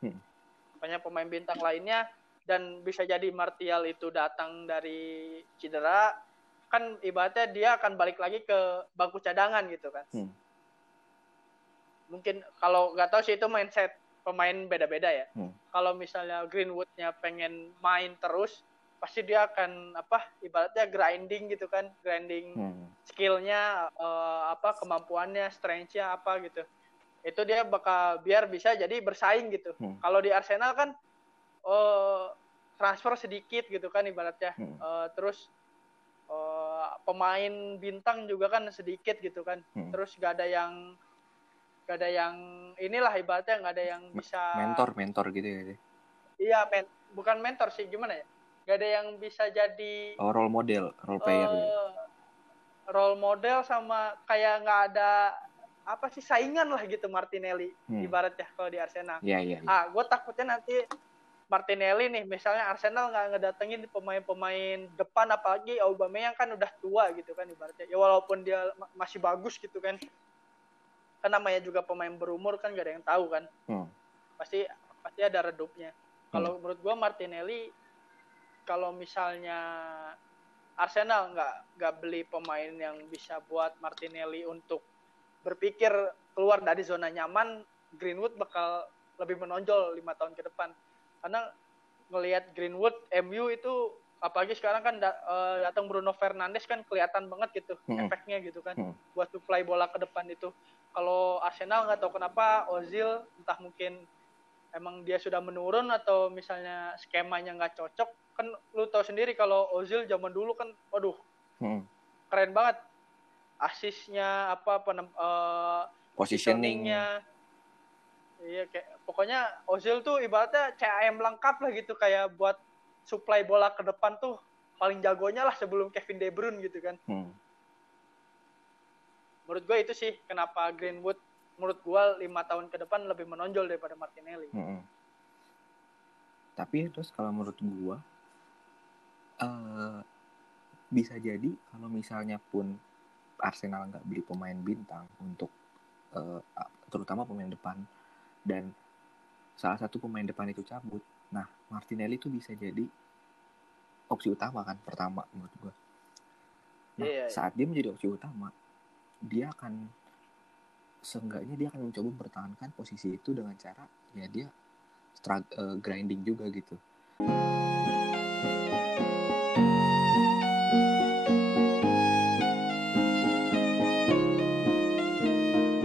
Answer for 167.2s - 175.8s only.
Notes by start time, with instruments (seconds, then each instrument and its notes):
167.26 nylon-string guitar C#3 F3 G#3 C#4 G#4, violin G#5
167.85 nylon-string guitar F3 G#3 C#4 G#4
168.13 violin F5
168.42 nylon-string guitar F3 G#3 C#4 G#4
168.69 nylon-string guitar C#4 G#4, violin D#5
168.74 nylon-string guitar G#3
168.97 nylon-string guitar F3 G#3 C#4 G#4, violin C#5
169.29 nylon-string guitar G#3 C#4 G#4
169.56 nylon-string guitar F#2 C#3 F#3 A#3 C#4 F#4, violin A#5
170.14 nylon-string guitar F#3 A#3 C#4 F#4
170.42 violin F#5
170.70 nylon-string guitar F#3 A#3 C#4 F#4
171.00 nylon-string guitar F#3 A#3 C#4 F#4
171.26 nylon-string guitar F#3 A#3 C#4 F#4, violin C#5
171.56 nylon-string guitar F#3 A#3 C#4 F#4
171.82 nylon-string guitar G#2 D#3 G#3 C4 D#4 G#4, violin G#5
172.38 nylon-string guitar G#3 C4 D#4 G#4, violin F#5
172.70 violin F5
172.95 nylon-string guitar G#3 C4 D#4 G#4
173.24 nylon-string guitar G#3 C4 D#4 G#4
173.51 nylon-string guitar G#3 C4 D#4 G#4, violin D#5
173.80 nylon-string guitar G#3 C4 D#4 G#4
173.84 violin D#5
174.08 nylon-string guitar C#3 F3 G#3 D#4 F4, violin C#5
174.39 violin D#5
174.64 nylon-string guitar F3 G#3 D#4 F4
174.98 violin F5
175.20 nylon-string guitar D#3 A3 D#4 F4
175.26 violin D#5
175.53 nylon-string guitar D#3 A3 D#4 F4
175.81 nylon-string guitar D#3 A3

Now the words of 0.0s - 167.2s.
Hmm. Banyak pemain bintang lainnya dan bisa jadi Martial itu datang dari cedera kan ibaratnya dia akan balik lagi ke bangku cadangan gitu kan. Hmm. Mungkin kalau nggak tahu sih itu mindset pemain beda-beda ya Hmm. kalau misalnya Greenwoodnya pengen main terus pasti dia akan apa ibaratnya grinding gitu kan grinding Hmm. skillnya eh, apa kemampuannya strengthnya apa gitu itu dia bakal biar bisa jadi bersaing gitu Hmm. kalau di Arsenal kan eh, transfer sedikit gitu kan ibaratnya Hmm. Eh, terus eh, pemain bintang juga kan sedikit gitu kan Hmm. terus gak ada yang gak ada yang inilah ibaratnya nggak ada yang bisa Mentor, mentor gitu ya. Iya, men bukan mentor sih, gimana ya? Gak ada yang bisa jadi Oh, role model, role player. gitu. eh, role model sama kayak nggak ada apa sih saingan lah gitu Martinelli Hmm. ibaratnya kalau di Arsenal. Iya, iya. iya. Ah, gue takutnya nanti Martinelli nih, misalnya Arsenal nggak ngedatengin pemain-pemain depan apalagi Aubameyang kan udah tua gitu kan ibaratnya. Ya walaupun dia ma- masih bagus gitu kan. Kan namanya juga pemain berumur kan gak ada yang tahu kan Hmm. pasti pasti ada redupnya. Kalau menurut gua Martinelli kalau misalnya Arsenal nggak nggak beli pemain yang bisa buat Martinelli untuk berpikir keluar dari zona nyaman, Greenwood bakal lebih menonjol lima tahun ke depan. Karena ngelihat Greenwood MU itu apalagi sekarang kan da- eh, datang Bruno Fernandes kan kelihatan banget gitu Hmm. efeknya gitu kan Hmm. buat supply bola ke depan itu. Kalau Arsenal nggak tahu kenapa Ozil entah mungkin emang dia sudah menurun atau misalnya skemanya nggak cocok kan lu tahu sendiri kalau Ozil zaman dulu kan waduh Hmm. keren banget asisnya apa penem, Positioning. positioningnya iya kayak pokoknya Ozil tuh ibaratnya CAM lengkap lah gitu kayak buat supply bola ke depan tuh paling jagonya lah sebelum Kevin De Bruyne gitu kan Hmm. menurut gue itu sih kenapa Greenwood menurut gue lima tahun ke depan lebih menonjol daripada Martinelli Mm-mm. Tapi terus kalau menurut gua eh bisa jadi kalau misalnya pun Arsenal nggak beli pemain bintang untuk eh, terutama pemain depan dan salah satu pemain depan itu cabut, nah Martinelli itu bisa jadi opsi utama kan pertama menurut gua. Nah Iya, iya. saat dia menjadi opsi utama, dia akan seenggaknya dia akan mencoba mempertahankan posisi itu dengan cara ya dia eh, grinding juga gitu